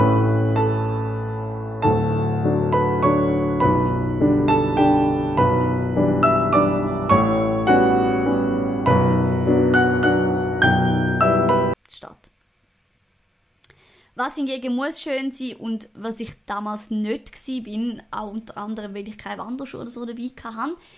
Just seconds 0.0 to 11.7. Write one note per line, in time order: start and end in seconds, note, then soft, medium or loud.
0.00 1.79 A1 medium
0.00 1.77 A2 medium
0.00 1.77 E3 soft
0.00 1.78 A3 soft
0.00 1.79 C#4 soft
0.00 0.53 B4 medium
0.00 0.56 B5 medium
0.56 1.49 A4 soft
0.56 1.53 A5 medium
1.82 3.58 D1 medium
1.82 3.58 D2 medium
1.82 2.69 A4 medium
1.82 2.73 A5 medium
2.44 2.99 D3 soft
2.44 2.99 F#3 soft
2.44 3.00 D4 soft
2.73 3.01 B4 medium
2.73 3.02 B5 medium
3.03 3.58 D3 soft
3.03 3.59 F#3 soft
3.03 3.59 D4 soft
3.03 3.58 C#5 medium
3.03 3.61 C#6 medium
3.60 5.34 B0 soft
3.60 5.34 B1 medium
3.60 4.46 B4 medium
3.60 4.49 B5 medium
4.20 4.75 D3 soft
4.20 4.75 G3 soft
4.20 4.75 D4 soft
4.48 4.77 A4 medium
4.48 4.78 A5 medium
4.77 5.33 D3 soft
4.77 5.33 G3 soft
4.77 5.34 D4 soft
4.77 5.33 G4 medium
4.77 5.37 G5 medium
5.37 7.07 B0 medium
5.37 7.07 B1 medium
5.37 6.21 B4 medium
5.37 6.25 B5 medium
5.96 6.50 E3 medium
5.96 6.50 G3 soft
5.96 6.50 D4 medium
6.23 6.51 E5 medium
6.23 6.53 E6 medium
6.53 7.07 E3 soft
6.53 7.07 G3 soft
6.53 7.08 D4 medium
6.53 7.07 D5 medium
6.53 7.10 D6 medium
7.09 8.83 A1 medium
7.09 8.83 A2 medium
7.09 7.64 C#5 medium
7.09 7.67 C#6 medium
7.67 8.22 G3 medium
7.67 8.22 B3 medium
7.67 8.22 C#4 medium
7.67 8.83 F#4 medium
7.67 8.87 F#5 medium
8.26 8.83 G3 soft
8.26 8.83 B3 soft
8.26 8.83 C#4 medium
8.86 10.59 B0 medium
8.86 10.59 B1 medium
8.86 9.71 B4 medium
8.86 9.75 B5 medium
9.47 10.01 F#3 medium
9.47 10.01 B3 medium
9.47 10.01 D4 medium
9.74 10.02 F#5 medium
9.74 10.01 F#6 medium
10.03 10.59 F#3 soft
10.03 10.59 B3 soft
10.03 10.60 D4 soft
10.03 10.59 F#5 medium
10.03 10.63 F#6 medium
10.62 11.74 B0 medium
10.62 11.74 B1 medium
10.62 11.18 G5 medium
10.62 11.21 G6 medium
11.21 11.74 G3 soft
11.21 11.74 B3 soft
11.21 11.74 E4 medium
11.21 11.48 E5 medium
11.21 11.50 E6 medium
11.49 11.74 B4 medium
11.49 11.74 B5 medium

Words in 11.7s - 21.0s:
die Stadt. Was hingegen muss schön sein und was ich damals nicht gsi bin, auch unter anderem, weil ich keine Wanderschuhe oder so dabei hatte,